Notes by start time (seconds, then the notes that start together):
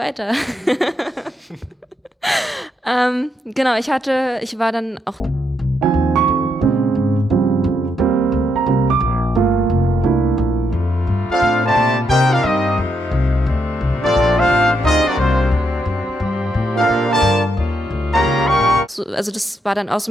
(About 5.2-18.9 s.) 5.24 C#2
5.59 C2
5.81 D#3 F3 C4 G#5, muted upright bass stroke
5.94 D#2
6.16 C#6
6.28 F2
6.49 muted upright bass stroke
6.61 A#2 C#3 G#3 C4
6.95 G#2
7.30 G2 C#3 F3 G3 C4
7.64 F2
7.98 D#2 G3 A#3 C4
8.32 D2
8.54 A#5, muted upright bass stroke
8.66 C2 G3 A#3 C4
8.90 D6
9.00 A#1
9.35 G1 A3 A#3 F4
9.70 F1
10.04 C2 A3 A#3 D4 E4
10.38 A#1
10.70 F2 D3 G3 A3 F4
11.07 G2
11.29 C4 D4 F4 A4 C5 F5, muted upright bass stroke
11.41 A2
11.64 C3 D3 A3 G4 C5 D5 A5
11.75 A#2
12.08 C3 A#3 D#4 G4 A#4 C5 G5
12.31 D4 F4 G4 A#4 F5
12.43 G2 G3 A#3 C4 D#4 G4 A#4 D#5
12.77 F2 F3 A3
13.11 C2
13.46 D2 C3 C4 D4
13.81 C2
13.92 A#1
14.02 A1 F3 A3 C4 D4 F4 A4 D5
14.15 A#1
14.36 A3 D4 F4 A4 C5 F5
14.49 A1
14.83 D2 F#3 C4 D#4 F4 G#4 D#5
15.05 F#3 A#3 C4 D4 F#4 A#4 D5, muted upright bass stroke
15.17 C2 C3 F#3 A#3 C4 F4 F#4 C5
15.51 D2
15.85 F#2
16.08 muted upright bass stroke
16.20 G2 F3 G3 G4
16.54 A2
16.75 A#3 D4 F4 A4 A#4 F5
16.88 A#2
17.09 D3 F3 A#3 F4 D5 A5
17.13 A#4
17.22 G2
17.57 D#2 G3 C#4 D#4 F4
17.90 D2
18.13 C#3 G3 A#3 G4 C#5 F5 A#5
18.24 C#2
18.46 G3 A#3 C#4 A#4 F5 G5 C#6
18.59 A#1
18.81 muted upright bass stroke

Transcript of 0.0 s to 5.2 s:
weiter. Ähm, genau, ich hatte, ich war dann auch